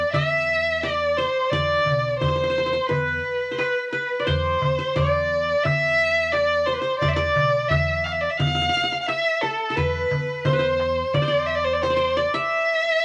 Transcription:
0.00 0.12 D5 medium
0.00 0.43 D5 medium
0.12 1.25 E2 medium
0.12 0.82 E5 medium
0.12 1.06 E5 medium
0.12 darbuka dum medium
0.81 1.18 D5 medium
0.81 1.52 D5 medium
0.81 darbuka tek medium
1.17 1.51 C5 medium
1.17 2.21 C5 medium
1.50 1.87 E2 medium
1.50 2.18 D5 medium
1.50 2.51 D5 medium
1.50 darbuka dum medium
1.86 2.14 B1 medium
1.86 darbuka dum medium
2.04 darbuka ka soft
2.19 2.76 E2 medium
2.19 2.89 C5 medium
2.19 2.28 C5 medium
2.19 darbuka dum medium
2.28 2.35 C5 soft
2.36 2.43 C5 medium
2.44 2.49 C5 medium
2.50 2.58 C5 medium
2.58 2.66 C5 medium
2.66 2.73 C5 medium
2.73 2.95 C5 medium
2.87 3.18 E2 medium
2.87 3.55 B4 medium
2.87 3.57 B4 medium
2.87 darbuka dum medium
3.26 darbuka ka soft
3.51 3.89 B4 medium
3.51 3.65 C5 soft
3.58 3.92 B4 medium
3.58 darbuka tek medium
3.91 4.21 B4 medium
3.91 4.33 B4 medium
4.10 darbuka ka soft
4.20 4.95 D5 medium
4.20 4.26 D5 medium
4.24 4.55 E2 medium
4.24 4.96 C5 medium
4.24 4.78 C5 medium
4.24 darbuka dum medium
4.45 darbuka ka soft
4.62 4.76 E2 medium
4.62 darbuka dum medium
4.79 5.84 C5 medium
4.94 5.51 E2 medium
4.94 5.65 D5 medium
4.94 5.94 D5 medium
4.94 darbuka dum medium
5.63 6.75 E2 medium
5.63 6.34 E5 loud
5.63 6.57 E5 medium
5.63 darbuka dum medium
6.32 6.67 D5 loud
6.32 7.02 D5 medium
6.32 darbuka tek medium
6.66 6.75 C5 medium
6.66 6.81 C5 medium
6.74 6.80 B4 medium
6.79 6.98 C5 medium
6.79 7.87 C5 medium
6.99 7.36 E2 medium
6.99 7.10 D5 medium
6.99 7.16 D5 medium
6.99 darbuka dum medium
7.08 7.15 E5 medium
7.13 7.70 D5 medium
7.13 8.15 D5 medium
7.19 darbuka ka soft
7.36 7.64 B1 medium
7.36 darbuka dum medium
7.69 8.25 E2 medium
7.69 8.05 E5 medium
7.69 8.46 E5 medium
7.69 darbuka dum medium
8.04 8.13 F5 medium
8.04 darbuka tek medium
8.12 8.22 E5 medium
8.21 8.32 D5 medium
8.30 8.39 E5 medium
8.37 8.67 E2 medium
8.37 9.00 F5 loud
8.37 8.46 F5 medium
8.37 darbuka dum medium
8.47 8.55 F5 medium
8.55 8.61 F5 medium
8.62 8.69 F5 medium
8.69 8.76 F5 medium
8.77 8.83 F5 medium
8.84 8.92 F5 medium
8.92 9.14 F5 medium
9.01 9.08 F5 medium
9.06 9.43 E5 loud
9.06 10.00 E5 medium
9.06 darbuka tek medium
9.41 9.78 A4 medium
9.41 9.70 A4 medium
9.70 10.87 A4 medium
9.76 10.04 E2 medium
9.76 10.46 B4 medium
9.76 10.51 B4 medium
9.76 darbuka dum medium
9.94 darbuka ka soft
10.11 10.25 E2 medium
10.11 darbuka dum medium
10.45 11.01 E2 medium
10.45 11.15 C5 medium
10.45 10.59 C5 medium
10.45 darbuka dum medium
10.53 10.65 B4 medium
10.59 11.21 C5 medium
10.80 darbuka tek medium
11.14 12.24 E2 medium
11.14 11.48 D5 medium
11.14 11.27 D5 medium
11.14 darbuka dum medium
11.22 11.83 C5 medium
11.28 11.90 D5 medium
11.46 11.57 E5 medium
11.55 11.66 D5 medium
11.64 11.75 C5 medium
11.73 11.83 D5 medium
11.82 12.18 C5 medium
11.82 11.96 C5 medium
11.82 darbuka tek medium
11.90 12.16 D5 medium
11.97 13.02 C5 medium
12.16 12.35 D5 medium
12.16 13.04 D5 medium
12.34 13.04 E5 medium

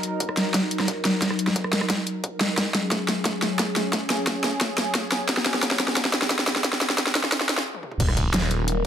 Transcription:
0.00 7.62 F#3 medium
0.00 2.54 D#4 medium
0.00 2.55 A#4 medium
0.00 closed hi-hat medium
0.20 kick loud
0.20 closed hi-hat medium
0.29 cross-stick soft
0.37 snare medium
0.37 closed hi-hat medium
0.54 kick loud
0.54 snare medium
0.54 closed hi-hat medium
0.71 closed hi-hat medium
0.80 cross-stick soft
0.80 snare medium
0.88 kick loud
0.88 closed hi-hat medium
1.05 snare medium
1.05 closed hi-hat medium
1.22 kick loud
1.22 snare medium
1.22 closed hi-hat medium
1.30 cross-stick soft
1.39 closed hi-hat medium
1.47 snare medium
1.56 kick loud
1.56 closed hi-hat medium
1.64 cross-stick soft
1.73 snare medium
1.73 closed hi-hat medium
1.81 cross-stick medium
1.90 kick loud
1.90 snare medium
1.90 closed hi-hat medium
2.07 closed hi-hat medium
2.24 kick loud
2.24 closed hi-hat medium
2.41 snare medium
2.41 closed hi-hat medium
2.58 7.62 C#4 medium
2.58 7.64 G#4 medium
2.58 kick loud
2.58 snare medium
2.58 closed hi-hat medium
2.75 snare medium
2.75 closed hi-hat medium
2.91 kick loud
2.91 snare medium
2.91 closed hi-hat medium
3.08 snare medium
3.08 closed hi-hat medium
3.25 kick loud
3.25 snare medium
3.25 closed hi-hat medium
3.42 snare medium
3.42 closed hi-hat medium
3.59 kick loud
3.59 snare medium
3.59 closed hi-hat medium
3.76 snare medium
3.76 closed hi-hat medium
3.93 kick loud
3.93 snare medium
3.93 closed hi-hat medium
4.10 snare medium
4.10 closed hi-hat medium
4.27 kick loud
4.27 snare medium
4.27 closed hi-hat medium
4.44 snare medium
4.44 closed hi-hat medium
4.61 kick loud
4.61 snare medium
4.61 closed hi-hat medium
4.78 snare medium
4.78 closed hi-hat medium
4.95 kick loud
4.95 snare medium
4.95 closed hi-hat loud
5.12 snare medium
5.12 closed hi-hat medium
5.29 kick loud
5.29 snare medium
5.29 closed hi-hat medium
5.37 snare medium
5.46 snare medium
5.46 closed hi-hat medium
5.54 snare medium
5.63 kick loud
5.63 snare medium
5.63 closed hi-hat loud
5.71 snare medium
5.80 snare loud
5.80 closed hi-hat medium
5.88 snare medium
5.97 kick loud
5.97 snare loud
5.97 closed hi-hat loud
6.05 snare medium
6.14 snare loud
6.14 closed hi-hat medium
6.22 snare medium
6.30 kick loud
6.30 snare loud
6.30 closed hi-hat loud
6.39 snare medium
6.47 snare loud
6.47 closed hi-hat medium
6.56 snare medium
6.64 kick loud
6.64 snare loud
6.64 closed hi-hat medium
6.73 snare medium
6.81 snare loud
6.81 closed hi-hat medium
6.90 snare medium
6.98 kick loud
6.98 snare loud
6.98 closed hi-hat loud
7.07 snare medium
7.15 snare loud
7.15 closed hi-hat medium
7.24 snare medium
7.32 kick loud
7.32 snare loud
7.32 closed hi-hat loud
7.41 snare medium
7.49 snare loud
7.49 closed hi-hat medium
7.58 snare loud
7.75 high tom medium
7.83 mid tom medium
7.92 mid tom medium
8.00 8.33 D#1 loud
8.00 8.87 F#3 medium
8.00 8.87 D#4 medium
8.00 8.87 A#4 medium
8.00 kick loud
8.00 closed hi-hat loud
8.00 crash loud
8.08 cross-stick medium
8.17 kick medium
8.17 closed hi-hat medium
8.34 8.87 D#1 loud
8.34 snare loud
8.34 closed hi-hat loud
8.42 cross-stick soft
8.51 closed hi-hat medium
8.68 closed hi-hat loud

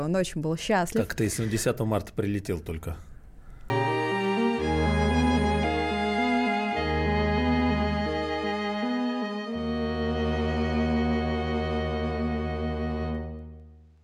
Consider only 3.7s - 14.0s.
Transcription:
3.70 3.89 C#3 soft
3.70 4.63 G4 soft
3.70 4.61 A#5 medium
3.87 4.13 D#3 soft
4.11 4.38 G3 soft
4.37 4.61 A#3 soft
4.61 5.45 D#2 soft
4.61 4.87 D#3 soft
4.61 9.24 G#4 soft
4.61 5.65 G#5 medium
4.86 5.12 G#3 soft
5.10 5.39 B3 soft
5.37 5.66 G#3 soft
5.63 5.92 D#3 soft
5.63 6.77 F5 medium
5.91 6.20 G#3 soft
6.18 6.48 B3 soft
6.46 6.75 G#3 soft
6.75 7.82 D#2 soft
6.75 7.07 D#3 soft
6.75 9.57 D#5 soft
7.06 7.39 G#3 soft
7.38 7.72 B3 soft
7.70 8.07 G#3 soft
8.06 8.45 D#3 soft
8.43 8.84 G#3 soft
8.83 9.23 B3 soft
9.22 9.57 G#3 soft
9.56 13.04 D#2 soft
9.56 13.06 A#3 soft
9.56 13.05 F#4 soft
9.56 13.06 D#5 soft

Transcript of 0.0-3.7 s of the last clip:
Он очень был счастлив. Как ты, если он 10 марта прилетел только?